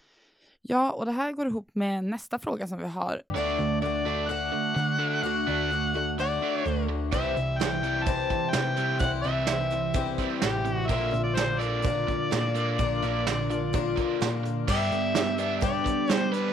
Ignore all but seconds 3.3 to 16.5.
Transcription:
3.34 D2 D3 A3 D4 F#4 D5
3.58 D2 D3 A3 D4 F#4
3.62 A3
3.81 D3 A3 D4 D5
3.86 F#4
4.05 D3 A3 D4 F#4
4.29 D3 A3 D4 F#4 F#5
4.52 D3 A3
4.75 D3 A3 D4
4.79 F#4
4.99 D3 A3 D4
5.22 D2 D3 A3 D4 F#4 F#5
5.47 D2 D3 A3 D4 F#4
5.70 D3 A3 D4 F#4
5.94 D3 A3 D4 F#4
6.18 D3 A3 D4 F#4 D5
6.42 D3 A3 D4
6.64 D2 D3 A3 D4 F#4
6.89 D3 A3
7.12 C2 C3 E3 G3 C4 E4 E5, kick, closed hi-hat
7.36 C2 C3 E3 G3 C4 E4, closed hi-hat
7.58 C3 E3 G3 C4 G5, snare, closed hi-hat
7.62 E4
7.83 C3 E3 G3, closed hi-hat
8.03 C3 A5, kick, closed hi-hat
8.07 C3 E3 G3 C4 E4
8.30 C3 E3, kick, closed hi-hat
8.49 G5, snare, closed hi-hat
8.54 C3 E3 G3 C4 E4
8.76 C3 E3 G3, closed hi-hat
8.99 C2 C3 E3 F#5, kick, closed hi-hat
9.03 G3 C4 E4
9.23 C2 C3 E3 G3 C4 E4 E5, closed hi-hat
9.29 G3
9.47 C3 E3, snare, closed hi-hat
9.51 G3 C4 E4
9.70 C3 E3 C4 E4, closed hi-hat
9.75 G3
9.94 C3 E3 G3 C4 E4, kick, closed hi-hat
10.18 C3 E3 G3, kick, closed hi-hat
10.41 A1 C3 E3 G3 C4 G4, snare, closed hi-hat
10.46 E4
10.65 C3 E3, closed hi-hat
10.75 F#4
10.87 A#1 A#2 D3 A#3 D4 F4 E5, kick, closed hi-hat
11.11 A#1 A#2 D3 A#3 D4 F4, closed hi-hat
11.23 D5
11.35 A#2 D3 A#3 D4 F4 C5, snare, closed hi-hat
11.59 A#2 D3 A#3 D4 F4 D5, closed hi-hat
11.63 A#3
11.82 A#2 D3 A#3 D4 F4, kick, closed hi-hat
12.07 A#2 D3, kick, closed hi-hat
12.31 A#2 D3 A#3 D4 F4, snare, closed hi-hat
12.55 A#2 D3 A#3, closed hi-hat
12.79 A#1 A#2 D3 A#3 D4 F4, kick, closed hi-hat
13.02 A#1 A#2 D3 A#3 D4 F4, closed hi-hat
13.26 A#2 D3 A#3 D4, snare, closed hi-hat
13.30 F4
13.50 A#2 D3 D4 F4, closed hi-hat
13.54 A#3
13.73 A#2 D3 A#3 D4 F4, kick, closed hi-hat
13.96 A#2 D3 A#3, kick, closed hi-hat
14.20 A#2 D3 A#3 D4 F4, snare, closed hi-hat
14.43 A#2 D3, closed hi-hat
14.68 G2 D3 G3 B3 D4 G4 E5, kick, crash
14.91 G2 G3 B3, closed hi-hat
15.15 G3 B3 D4 G4, snare, closed hi-hat
15.38 G3 B3 D4 G4, closed hi-hat
15.61 G2 D3 G3 B3 D4 G4 D5, kick, closed hi-hat
15.85 G3 B3, kick, closed hi-hat
16.07 G3 B3 D4 G4, snare, closed hi-hat
16.13 C5
16.32 G3 B3 D4 B4, closed hi-hat

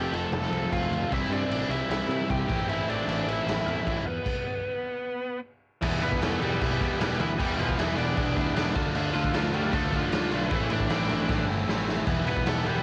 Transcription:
Already playing: F2 C3 F3 A3 C4 F4 G4 G5
0.12 F1 C3 F3 A4 A5, crash
0.17 F2
0.32 F1 A4 A5, snare, crash
0.51 C2, crash
0.72 F1 F4 F5, kick, crash
0.91 D2, crash
1.12 C2 C3 E3 G3 C4 E4 E5, kick, crash
1.30 G2 D4 D5, crash
1.50 A1, crash
1.69 C2 G3 C4 E4 E5, crash
1.74 C3
1.89 C2 E4 E5, snare, crash
2.09 C3, crash
2.30 C2 G4 G5, kick, crash
2.48 A1 A2 E3 A3 C4 E4, kick, crash
2.69 A1 E4 E5, crash
2.88 A1 D4 D5, crash
3.07 A1 A2 E3 A3, crash
3.26 A1 E4 E5, crash
3.46 A1 E4 E5, snare, crash
3.66 E2, crash
3.87 A1, kick, crash
4.05 E2 B3 B4, crash
4.26 kick, crash
5.81 E1 E2 B2 E3 G3 B3 E4, kick, crash
6.00 E1 E2 B2 E3 G3 B3 E4 B4, crash
6.12 kick
6.20 E1 E2 B2 E3 G3 A3 B3 E4 A4, snare, crash
6.40 E1 E2 B2 E3 G3 B3 E4 G4, crash
6.61 E1 E2 B2 E3 G3 B3 E4 G4, kick, crash
6.80 E2 B2 E3 G3 B3 E4, kick, crash
6.99 E1 E2 B2 E3 G3 B3 E4, snare, crash
7.19 D2 E2 B2 E3 G3 B3 E4, crash
7.38 E1 E2 B2 E3 G3 B3 E4 G4, kick, crash
7.58 E1 E2 B2 E3 F3 G3 B3 E4 F4, crash
7.69 kick
7.77 E1 E2 B2 E3 G3 B3 E4, snare, crash
7.96 E1 E2 B2 E3 G3 B3 D4 E4 D5, crash
8.15 E1 E2 B2 E3 G3 B3 E4, kick, crash
8.36 D2 E2 B2 E3 G3 B3 E4, kick, crash
8.55 E1 E2 B2 E3 G3 B3 E4, snare, crash
8.74 D2 D3 A3 D4 F4, kick, crash
8.95 D2 D3 A3 D4 F4, crash
9.14 D2 D3 F3 A3 D4 F4, crash
9.24 kick
9.34 D2 D3 A3 D4 F4, snare, crash
9.53 D2 D3 G3 A3 D4 F4 G4, crash
9.72 D2 D3 A3 D4 F4 A4, kick, crash
9.91 D3 A3 D4 F4, kick, crash
9.96 F3 F4
10.12 D2 D3 A3 D4 F4, snare, crash
10.31 B1 D3 E3 A3 D4 E4 F4, crash
10.51 A1 A2 E3 A3 C4 E4, kick, crash
10.70 A1 A2 E3 A3 C4 D4 E4 D5, crash
10.80 kick
10.89 A1 A2 E3 A3 C4 E4, snare, crash
11.08 A1 A2 E3 A3 C4 E4, crash
11.28 A1 A2 E3 A3 C4 E4, kick, snare
11.47 G1 A2 E3 A3 C4 E4
11.67 A1 A2 E3 A3 C4 E4, snare
11.87 A2 E3 A3 C4 E4, snare
12.05 E1 E2 B2 E3 G3 B3 E4, kick, crash
12.25 E1 E2 B2 E3 G3 B3 E4, crash
12.30 B4
12.37 kick
12.45 E1 E2 B2 E3 G3 A3 B3 E4 A4, snare, crash
12.65 E1 E2 B2 E3 G3 B3 E4 G4, crash

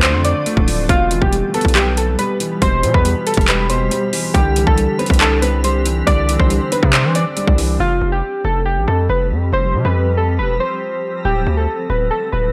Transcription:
Already playing: D2 D3 F3 A3 C4 D4 F4
0.02 D4 C5, clap, closed hi-hat
0.14 F2
0.25 C4 D5, closed hi-hat
0.46 A3, closed hi-hat
0.57 D1, kick
0.68 F3, open hi-hat
0.89 E1 B2 G3 F4 G4, kick, closed hi-hat
1.11 E3, closed hi-hat
1.21 E1 G4, kick
1.32 G3, closed hi-hat
1.54 B3 A4, closed hi-hat
1.61 B1, kick, closed hi-hat
1.68 closed hi-hat
1.75 G4 B4, clap, closed hi-hat
1.97 A4, closed hi-hat
2.19 G3 B4, closed hi-hat
2.40 E3, closed hi-hat
2.62 E1 B2 C5, kick, closed hi-hat
2.83 B2 E3, closed hi-hat
2.94 E2 B4, kick
3.05 G3, closed hi-hat
3.27 A4, closed hi-hat
3.34 E1, kick, closed hi-hat
3.41 closed hi-hat
3.48 G4 B4, clap, closed hi-hat
3.70 B2 C5, closed hi-hat
3.91 G3, closed hi-hat
4.13 E3, open hi-hat
4.34 C2 D3 C4 D4 G4, kick, closed hi-hat
4.56 E3, closed hi-hat
4.67 C2 A4, kick
4.78 G3, closed hi-hat
4.99 C4 B4, closed hi-hat
5.06 C2, kick, closed hi-hat
5.14 closed hi-hat
5.21 D4 A4, clap, closed hi-hat
5.42 C4 B4, closed hi-hat
5.64 G3 C5, closed hi-hat
5.85 E3, closed hi-hat
6.07 C2 D3 D5, kick, closed hi-hat
6.29 E3, closed hi-hat
6.39 C2 C5, kick
6.50 G3, closed hi-hat
6.72 C4 B4, closed hi-hat
6.83 C3, kick
6.93 D4 C5, clap, closed hi-hat
7.04 E3
7.15 C4 D5, closed hi-hat
7.37 G3, closed hi-hat
7.47 C2, kick
7.58 E3, open hi-hat
7.80 F1 F3 G3 C4 F4 G4
8.01 F1
8.12 G4
8.45 F1 A4
8.65 G4
8.77 A1
8.87 F2 A4
9.09 F1 B4
9.31 F2
9.53 F1 C5
9.74 C3
9.85 F2 B4
10.17 A4
10.39 E1 B4
10.60 C5
11.25 D1 D3 A3 F4 G4
11.47 D2
11.57 A4
11.90 D1 B4
12.11 A4
12.32 D1 B4

